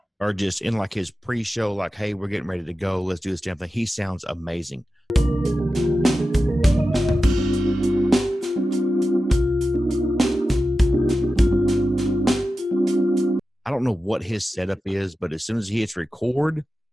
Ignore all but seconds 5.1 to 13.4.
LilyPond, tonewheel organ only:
<<
  \new Staff \with { instrumentName = "Tonewheel organ" } { \time 7/8 \key c \minor \tempo 4 = 101 bes'8 aes'16 g'16 g'8. aes'8 bes'16 d''16 ees''8. | <g c' d' f'>16 <g c' d' f'>4~ <g c' d' f'>16 r8. <g c' d' f'>4~ <g c' d' f'>16 | r8. <bes d' ees' f'>4~ <bes d' ees' f'>16 r8. <bes d' ees' g'>16 r16 <bes d' ees' g'>16 | <g c' d' f'>16 <g c' d' f'>4~ <g c' d' f'>16 r8. <g c' d' f'>4~ <g c' d' f'>16 | }
  \new Staff \with { instrumentName = "Tonewheel organ" } { \clef bass \time 7/8 \key c \minor <d ees f bes>2~ <d ees f bes>8 <ees f bes d'>8 r8 | r2. r8 | r2. r8 | r2. r8 | }
>>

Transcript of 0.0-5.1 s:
are just in like his pre-show, like, hey, we're getting ready to go, let's do this damn thing. He sounds amazing.